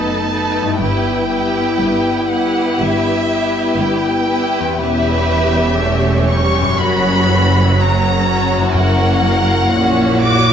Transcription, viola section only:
0.00 0.29 B3 soft
0.00 0.29 D#4 soft
0.32 0.80 B3 soft
0.32 0.79 D#4 soft
0.81 1.29 B3 soft
0.81 1.29 E4 soft
1.30 2.28 B3 soft
1.30 2.28 E4 soft
2.31 3.27 B3 soft
2.31 3.27 E4 soft
3.29 4.26 B3 soft
3.29 4.25 E4 soft
4.29 4.78 B3 soft
4.29 4.78 E4 soft
4.79 5.75 B3 medium
4.79 6.75 G4 medium
5.79 6.29 A3 soft
6.29 6.79 G3 medium
6.78 7.28 F#3 soft
6.78 7.78 F#4 medium
7.28 7.78 E3 medium
7.77 8.26 F#3 medium
7.77 8.75 C#4 soft
8.27 8.75 F#3 medium
8.76 9.73 A#3 medium
8.76 9.72 C#4 medium
9.74 10.53 A#3 soft
9.74 10.21 C#4 medium
10.22 10.53 F#4 medium

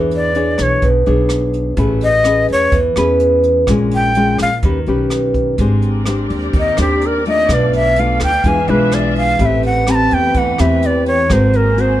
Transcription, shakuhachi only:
0.16 0.64 D5 medium
0.62 0.84 C#5 medium
2.04 2.47 D#5 loud
2.52 2.73 C#5 medium
3.95 4.38 G5 loud
4.42 4.56 F5 medium
6.59 6.79 D#5 medium
6.81 7.08 G4 medium
7.06 7.27 A#4 medium
7.28 7.55 D#5 loud
7.54 7.75 D5 medium
7.76 8.01 E5 medium
7.99 8.22 F5 medium
8.23 8.49 G5 medium
8.48 8.71 G#5 medium
8.69 8.96 B4 medium
8.94 9.17 D5 medium
9.18 9.42 F5 loud
9.42 9.65 E5 medium
9.42 9.47 F5 medium
9.66 9.92 F#5 medium
9.91 9.96 A#5 medium
9.95 10.15 A5 medium
10.14 10.39 G5 medium
10.38 10.62 F#5 medium
10.61 10.88 E5 medium
10.86 11.07 D5 medium
11.07 11.34 C#5 medium
11.32 11.58 C5 medium
11.56 11.82 A#4 medium
11.80 12.00 C5 medium

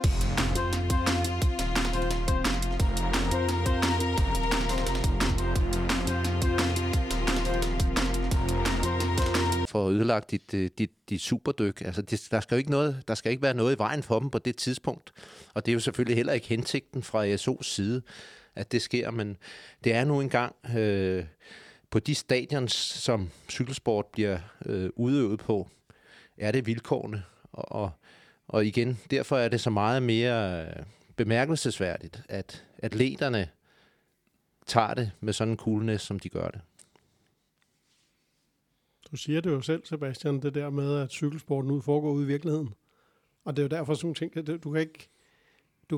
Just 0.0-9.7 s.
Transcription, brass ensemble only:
0.56 0.71 C4 medium
0.56 0.71 F4 medium
0.56 0.71 C5 loud
0.90 1.05 C4 medium
0.90 1.05 F4 medium
0.90 1.05 C5 loud
1.93 2.09 C4 medium
1.93 2.09 F4 medium
1.93 2.09 C5 loud
2.28 2.43 C4 loud
2.28 2.43 F4 medium
2.28 2.43 C5 loud
3.31 3.47 C4 medium
3.31 3.47 F4 medium
3.31 3.47 C5 loud
3.66 3.81 C4 loud
3.66 3.81 F4 medium
3.66 3.81 C5 loud
4.69 4.85 C4 loud
4.69 4.85 F4 medium
4.69 4.85 C5 loud
5.38 5.54 C4 medium
5.38 5.54 F4 medium
5.38 5.54 C5 medium
6.07 6.23 C4 medium
6.07 6.23 F4 medium
6.07 6.23 C5 loud
6.42 6.57 C4 medium
6.42 6.57 F4 medium
6.42 6.57 C5 loud
7.45 7.60 C4 medium
7.45 7.60 F4 medium
7.45 7.60 C5 loud
8.83 8.98 C4 medium
8.83 8.98 F4 medium
8.83 8.98 C5 loud
9.18 9.33 C4 medium
9.18 9.33 F4 medium
9.18 9.33 C5 loud

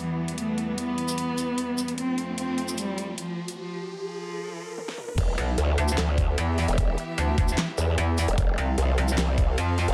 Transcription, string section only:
0.00 1.95 E2 medium
0.00 1.95 E3 medium
0.00 1.95 G3 medium
0.00 1.95 B3 medium
1.98 3.56 F2 medium
1.98 3.56 F3 medium
1.98 3.56 A3 medium
1.98 3.56 C4 medium
5.18 8.35 E3 medium
5.18 8.35 B3 medium
5.18 8.35 G4 medium
5.18 8.35 E5 medium
8.38 9.94 F3 medium
8.38 9.94 C4 medium
8.38 9.94 A4 medium
8.38 9.94 F5 medium

